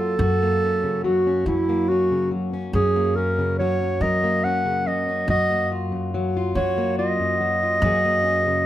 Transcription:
0.00 0.19 F#2 medium
0.00 0.15 F#3 medium
0.00 1.04 F#3 medium
0.00 0.42 A#3 soft
0.00 0.14 F4 soft
0.00 0.20 F#4 medium
0.00 1.00 A4 medium
0.19 1.42 F#2 medium
0.19 1.47 F#2 medium
0.19 4.01 F#4 medium
0.42 1.69 A#3 medium
0.64 1.26 C#4 medium
0.84 1.05 C#3 medium
1.04 2.31 F#3 medium
1.04 1.45 F#4 medium
1.27 1.48 C#4 medium
1.46 2.74 F#2 medium
1.46 2.69 F#3 medium
1.46 1.90 C#4 medium
1.46 1.90 E4 medium
1.69 2.96 A#3 medium
1.89 2.52 C#4 medium
1.89 2.30 F#4 medium
2.12 2.32 C#3 medium
2.31 3.60 F#3 medium
2.53 2.74 C#4 medium
2.73 3.97 F#2 medium
2.73 4.02 F#2 medium
2.73 3.16 C#4 medium
2.73 3.17 G#4 medium
2.96 4.23 A#3 soft
3.16 3.80 C#4 medium
3.16 3.57 A#4 medium
3.39 3.59 C#3 medium
3.59 4.87 F#3 medium
3.59 4.03 C#5 medium
3.82 4.44 C#4 medium
4.01 5.29 F#2 medium
4.01 5.24 F#3 medium
4.01 5.30 A#4 medium
4.01 4.45 D#5 medium
4.24 5.50 A#3 medium
4.44 5.07 C#4 medium
4.44 4.89 F#5 medium
4.65 4.86 C#3 medium
4.87 6.14 F#3 medium
4.87 5.28 D#5 medium
5.08 5.29 C#4 medium
5.28 6.51 F#2 medium
5.28 5.91 F#2 medium
5.28 6.56 F#4 medium
5.28 5.70 D#5 loud
5.50 6.77 A#3 medium
5.72 6.35 F4 medium
5.92 6.55 F#2 medium
6.14 7.40 F#3 medium
6.37 6.98 F4 medium
6.55 7.19 F#2 medium
6.55 7.78 F#3 medium
6.55 7.86 F#4 medium
6.55 6.97 C#5 medium
6.78 7.84 A#3 medium
6.98 7.62 F4 medium
6.98 8.66 D#5 loud
7.19 7.83 F#2 medium
7.41 7.83 F#3 medium
7.63 7.78 F4 medium
7.82 8.66 F#2 medium
7.82 8.66 F#3 medium
7.82 8.04 A#3 medium
7.82 8.25 C#4 medium
7.86 8.66 G#4 medium
8.05 8.66 A#3 medium
8.26 8.66 C#4 medium
8.47 8.66 C#3 medium

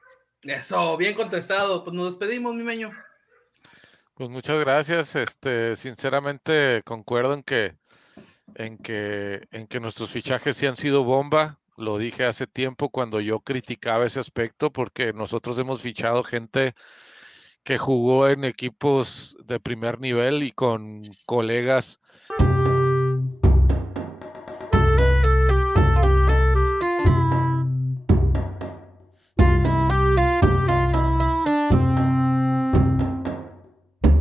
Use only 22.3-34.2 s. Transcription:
22.32 22.40 A4 medium
22.39 23.23 C3 medium
22.39 23.17 G4 medium
22.39 23.13 G4 medium
22.39 darbuka dum medium
22.39 frame drum medium
22.66 darbuka tek medium
22.66 frame drum medium
22.92 darbuka ka soft
23.18 darbuka ka soft
23.31 darbuka ka soft
23.43 23.64 C2 medium
23.43 darbuka dum medium
23.43 frame drum medium
23.70 darbuka tek medium
23.70 frame drum medium
23.96 darbuka tek medium
23.96 frame drum medium
24.22 darbuka tek medium
24.35 darbuka ka medium
24.48 darbuka tek medium
24.61 darbuka ka medium
24.72 25.57 C2 medium
24.72 25.00 A4 loud
24.72 24.98 A4 medium
24.72 darbuka dum medium
24.72 frame drum medium
24.98 25.23 B4 medium
24.98 25.26 B4 medium
24.98 darbuka tek medium
24.98 frame drum medium
25.24 25.48 A4 medium
25.24 25.52 A4 medium
25.49 25.75 G4 medium
25.49 25.78 G4 medium
25.63 darbuka ka soft
25.76 26.60 C2 medium
25.76 25.96 A4 medium
25.76 darbuka dum medium
25.76 frame drum medium
25.96 26.02 F4 soft
25.96 26.04 A4 medium
26.03 26.28 G4 medium
26.03 26.30 G4 medium
26.03 frame drum medium
26.27 26.54 A4 medium
26.27 26.80 A4 medium
26.27 darbuka tek medium
26.27 frame drum medium
26.55 26.83 G4 medium
26.67 darbuka ka soft
26.81 26.98 F4 medium
26.81 27.08 F4 medium
26.99 27.06 D4 soft
27.05 27.89 C3 medium
27.05 27.60 E4 medium
27.05 27.19 F4 medium
27.05 darbuka dum medium
27.05 frame drum medium
27.19 27.65 E4 medium
27.32 darbuka tek medium
27.32 frame drum medium
27.96 darbuka ka soft
28.09 28.30 C2 medium
28.09 frame drum medium
28.09 darbuka dum medium
28.35 darbuka tek medium
28.35 frame drum medium
28.61 darbuka tek medium
28.61 frame drum medium
29.00 darbuka ka soft
29.39 30.22 C2 medium
29.39 29.58 F4 medium
29.39 29.65 F4 medium
29.39 frame drum medium
29.39 darbuka dum medium
29.58 29.67 F4 medium
29.65 29.89 E4 medium
29.65 29.92 E4 medium
29.65 darbuka tek medium
29.65 frame drum medium
29.90 30.17 G4 medium
29.90 30.19 G4 medium
30.17 30.42 F4 medium
30.30 darbuka ka soft
30.42 31.25 C2 medium
30.42 30.68 G4 medium
30.42 30.69 G4 medium
30.42 darbuka dum medium
30.42 frame drum loud
30.68 30.87 F4 medium
30.68 30.93 F4 medium
30.68 darbuka tek medium
30.68 frame drum medium
30.87 30.95 F4 medium
30.93 31.19 E4 medium
30.93 31.47 E4 medium
30.93 darbuka tek medium
30.93 frame drum medium
31.20 31.46 E4 medium
31.46 31.71 D4 medium
31.46 31.72 D4 medium
31.70 32.55 C3 medium
31.70 33.48 C4 medium
31.70 33.49 C4 medium
31.70 darbuka dum medium
31.70 frame drum medium
31.97 darbuka tek medium
31.97 frame drum medium
32.49 darbuka ka soft
32.61 darbuka ka soft
32.73 32.95 C2 medium
32.73 darbuka dum medium
32.73 frame drum medium
32.99 darbuka tek medium
32.99 frame drum medium
33.25 darbuka tek medium
33.25 frame drum medium
33.51 darbuka ka soft
33.64 darbuka ka soft
34.04 34.20 D2 medium
34.04 frame drum loud

